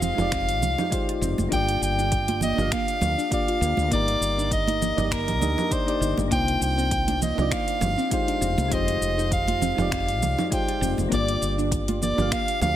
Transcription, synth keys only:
0.00 0.15 G#3 loud
0.00 0.17 D#4 medium
0.00 0.18 F4 medium
0.00 0.20 G4 medium
0.00 0.94 C5 loud
0.15 0.87 G#3 medium
0.15 0.88 D#4 medium
0.15 0.88 F4 medium
0.20 0.89 G4 medium
0.20 0.90 D5 medium
0.90 1.48 G#3 medium
0.90 1.48 D#4 medium
0.90 1.49 F4 medium
0.90 1.49 G4 medium
0.90 1.49 C5 loud
1.49 2.53 A#3 medium
1.49 2.54 D4 medium
1.49 2.54 F4 medium
1.54 2.55 G4 medium
1.54 2.56 D5 loud
2.55 3.27 A#3 medium
2.55 3.28 D4 medium
2.55 3.28 F4 medium
2.60 3.29 G4 medium
2.60 3.30 F5 medium
3.30 3.87 A#3 medium
3.30 3.88 D4 medium
3.30 3.88 F4 medium
3.30 3.89 G4 medium
3.30 3.89 D5 loud
3.88 4.93 A#3 medium
3.88 4.94 D#4 medium
3.93 4.95 G4 medium
3.93 4.96 A#4 loud
4.96 5.38 A#3 medium
4.96 5.39 D#4 medium
4.96 5.39 G4 medium
4.96 5.38 D5 medium
4.96 5.40 D#5 medium
5.39 5.54 A#3 medium
5.39 5.54 D4 medium
5.39 5.55 D#4 medium
5.39 5.55 G4 medium
5.39 5.56 D#5 loud
5.69 5.83 A#3 medium
5.69 5.83 D4 medium
5.69 5.84 D#4 medium
5.69 5.84 G4 medium
5.69 5.85 D5 medium
5.86 6.27 A#3 medium
5.86 6.28 D4 medium
5.86 6.28 D#4 medium
5.86 6.29 G4 medium
5.86 6.29 D5 loud
6.28 7.32 A#3 loud
6.28 7.33 D4 medium
6.28 7.34 D#4 medium
6.33 7.35 F4 medium
6.33 7.36 C5 loud
7.35 8.07 A#3 medium
7.35 8.07 D4 medium
7.35 8.08 D#4 medium
7.40 8.09 F4 medium
7.40 8.10 D5 medium
8.10 8.67 G#3 medium
8.10 8.68 D#4 medium
8.10 8.69 F4 medium
8.10 8.69 G4 medium
8.10 8.69 C5 loud
8.68 9.72 G#3 loud
8.68 9.73 D#4 medium
8.68 9.74 F4 medium
8.73 9.75 G4 medium
8.73 9.76 C5 loud
9.75 10.47 G#3 medium
9.75 10.48 D#4 medium
9.75 10.48 F4 medium
9.80 10.49 G4 medium
9.80 10.50 D5 medium
10.50 11.08 G#3 loud
10.50 11.08 D#4 medium
10.50 11.08 F4 medium
10.50 11.09 G4 medium
10.50 11.09 C5 loud
11.09 12.13 A#3 loud
11.09 12.13 D4 medium
11.09 12.14 F4 loud
11.14 12.15 G4 medium
11.14 12.16 D5 loud
12.15 12.75 A#3 medium
12.15 12.75 D4 medium
12.15 12.75 F4 medium
12.20 12.75 G4 medium
12.20 12.75 F5 medium

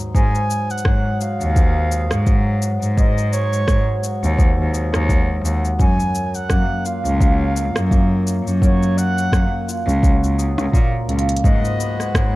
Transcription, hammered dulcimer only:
0.00 0.13 G#2 medium
0.00 0.85 F#3 medium
0.00 3.40 D#4 medium
0.00 0.15 G#4 medium
0.15 1.55 G#2 medium
0.15 1.91 G#4 medium
0.86 2.27 F#3 medium
1.21 2.62 F#4 medium
1.56 2.96 G#2 medium
1.92 2.98 G#4 medium
2.27 3.67 F#3 medium
2.63 4.02 F#4 medium
2.98 4.36 G#2 medium
2.98 4.73 G#4 medium
3.68 5.08 F#3 medium
4.03 5.44 F#4 medium
4.38 5.84 G#2 medium
4.73 7.76 G#4 medium
5.09 5.78 F#3 medium
5.44 10.97 F#4 medium
5.79 7.20 F#3 medium
5.79 7.55 A#4 medium
6.50 7.91 A#3 medium
6.85 8.67 F4 medium
7.20 8.61 F#3 medium
7.55 8.62 A#4 medium
7.91 9.32 A#3 medium
8.61 10.02 F#3 medium
8.61 10.58 A#4 medium
9.33 10.73 A#3 medium
9.68 11.09 F4 medium
10.03 12.14 F#3 medium
10.38 11.44 G#4 medium
10.58 11.85 A#4 medium
10.74 11.85 A#3 medium
11.09 12.20 F4 medium
11.44 12.35 G#2 medium
11.44 12.35 G#4 medium
11.79 12.35 B3 medium
12.14 12.35 F#3 medium

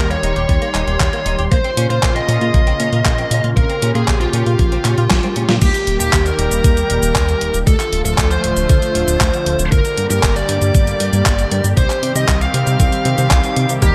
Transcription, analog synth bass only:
0.00 0.17 D#2 medium
0.23 0.33 D#1 medium
0.36 0.46 D#1 medium
0.49 0.59 D#2 loud
0.75 0.84 D#1 medium
0.87 0.97 D#1 medium
1.00 1.10 D#2 medium
1.26 1.36 D#1 medium
1.39 1.48 D#1 loud
1.52 1.61 A#1 loud
1.77 1.87 A#2 medium
1.90 2.00 A#2 medium
2.03 2.22 A#1 medium
2.28 2.38 A#2 medium
2.41 2.51 A#2 medium
2.54 2.74 A#1 medium
2.80 2.89 A#2 medium
2.93 3.02 A#2 medium
3.06 3.25 A#1 loud
3.31 3.41 A#2 medium
3.44 3.54 A#2 medium
3.57 3.66 A#1 loud
3.82 3.92 A#2 medium
3.95 4.05 A#2 medium
4.08 4.27 A#1 medium
4.33 4.43 A#2 medium
4.46 4.56 A#2 medium
4.59 4.79 A#1 loud
4.85 4.95 A#2 medium
4.98 5.07 A#2 medium
5.11 5.20 A#1 loud
5.36 5.46 A#2 medium
5.49 5.59 A#2 loud
5.62 5.71 D#2 loud
5.87 5.97 D#1 medium
6.00 6.10 D#1 medium
6.13 6.32 D#2 medium
6.39 6.48 D#1 loud
6.52 6.61 D#1 medium
6.64 6.84 D#2 medium
6.90 7.00 D#1 medium
7.03 7.13 D#1 medium
7.16 7.35 D#2 loud
7.41 7.51 D#1 medium
7.54 7.64 D#1 medium
7.67 7.77 D2 loud
7.93 8.02 D1 medium
8.05 8.15 D1 medium
8.18 8.38 D2 medium
8.44 8.54 D1 medium
8.57 8.66 D1 medium
8.70 8.79 D2 loud
8.95 9.05 D1 medium
9.08 9.18 D1 medium
9.21 9.31 D2 medium
9.46 9.56 D1 medium
9.59 9.69 D1 loud
9.72 9.82 G1 loud
9.98 10.07 G2 medium
10.10 10.20 G2 medium
10.23 10.43 G1 medium
10.49 10.59 G2 loud
10.62 10.71 G2 medium
10.75 10.94 G1 loud
11.00 11.10 G2 medium
11.13 11.23 G2 medium
11.26 11.45 G1 loud
11.52 11.61 G2 medium
11.64 11.74 G2 medium
11.77 11.87 C2 loud
12.03 12.13 C3 medium
12.16 12.25 C3 medium
12.29 12.48 C2 medium
12.54 12.64 C3 medium
12.67 12.77 C3 medium
12.80 12.89 C2 loud
13.05 13.15 C3 medium
13.18 13.28 C3 medium
13.31 13.41 C2 medium
13.57 13.66 C3 medium
13.70 13.79 C3 medium
13.82 13.92 D#2 loud

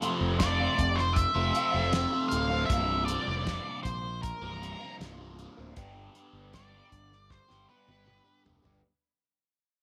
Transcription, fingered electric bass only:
0.21 0.67 F1 medium
0.79 1.25 F1 medium
1.35 1.51 F1 medium
1.74 2.05 F1 medium
2.32 2.63 D1 medium
2.70 3.16 C1 loud
3.27 3.58 F1 medium
3.85 4.31 A#1 medium
4.42 4.73 C1 medium
5.00 5.46 C1 medium
5.58 5.73 D1 medium
5.77 6.08 G1 medium
6.33 6.80 G1 medium
6.92 7.38 G1 medium
7.50 7.65 G1 medium
7.88 8.19 G1 medium
8.45 8.63 F1 medium
8.64 8.81 G1 medium

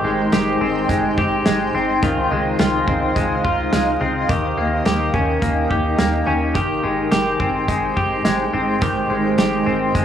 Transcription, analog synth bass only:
0.04 0.29 G#1 medium
0.32 0.57 G#1 medium
0.61 0.86 G#1 medium
0.89 1.14 G#1 loud
1.18 1.43 G#1 loud
1.46 1.71 G#1 loud
1.75 1.99 G#1 medium
2.03 2.28 C#2 loud
2.31 2.56 C#2 medium
2.60 2.84 C#2 loud
2.88 3.13 C#2 medium
3.16 3.41 C#2 loud
3.45 3.69 C#2 loud
3.73 3.97 C#2 medium
4.01 4.26 C#2 medium
4.29 4.54 D#2 loud
4.57 4.82 D#2 medium
4.86 5.11 D#2 medium
5.14 5.39 D#2 medium
5.42 5.67 D#2 loud
5.71 5.95 D#2 medium
5.99 6.24 D#2 loud
6.27 6.57 D#2 medium
6.55 6.80 G#1 medium
6.84 7.09 G#1 medium
7.12 7.37 G#1 medium
7.40 7.65 G#1 medium
7.68 7.93 G#1 loud
7.97 8.22 G#1 medium
8.25 8.50 G#1 medium
8.54 8.79 G#1 medium
8.82 9.07 G#1 loud
9.10 9.35 G#1 medium
9.38 9.63 G#1 medium
9.67 9.92 G#1 medium
9.95 10.05 G#1 loud

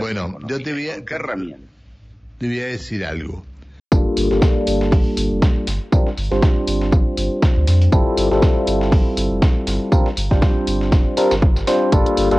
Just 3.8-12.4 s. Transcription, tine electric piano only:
3.92 4.28 G3 medium
3.92 4.28 A#3 medium
3.92 4.28 D4 medium
3.92 4.28 F4 medium
3.92 4.28 A4 loud
4.31 5.66 G3 medium
4.31 5.66 A#3 medium
4.31 5.66 D4 medium
4.31 5.66 F4 medium
4.31 5.66 A4 medium
5.92 6.08 G3 medium
5.92 6.08 C4 medium
5.92 6.08 D4 medium
5.92 6.08 F4 medium
5.92 6.08 A#4 medium
6.31 7.89 G3 medium
6.31 7.90 C4 medium
6.31 7.90 D4 medium
6.31 7.90 F4 medium
6.31 7.90 C5 medium
7.92 8.28 G3 medium
7.92 8.28 C4 medium
7.92 8.28 E4 medium
7.92 8.28 F4 medium
7.92 8.28 A4 loud
8.31 9.89 G3 medium
8.31 9.89 C4 medium
8.31 9.90 E4 medium
8.31 9.90 F4 medium
8.31 9.90 A4 medium
9.92 10.08 G3 medium
9.92 10.08 C4 medium
9.92 10.08 D4 medium
9.92 10.08 F4 medium
9.92 10.08 A#4 medium
10.31 11.15 G3 medium
10.31 11.15 C4 medium
10.31 11.15 D4 medium
10.31 11.15 F4 medium
10.31 11.15 C5 medium
11.17 11.33 G3 medium
11.17 11.33 C4 medium
11.17 11.33 D4 medium
11.17 11.33 F4 medium
11.17 11.33 A#4 loud
11.67 11.89 G3 medium
11.67 11.90 C4 medium
11.67 11.90 D4 medium
11.67 11.90 F4 medium
11.67 11.90 C5 medium
11.92 12.28 G3 loud
11.92 12.28 A#3 medium
11.92 12.28 D4 medium
11.92 12.28 F4 medium
11.92 12.28 A4 loud
12.31 12.39 G3 medium
12.31 12.39 A#3 medium
12.31 12.39 D4 medium
12.31 12.39 F4 medium
12.31 12.39 A4 medium

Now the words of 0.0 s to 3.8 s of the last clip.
Bueno, yo te voy a- ¿Con qué herramienta? Te voy a decir algo.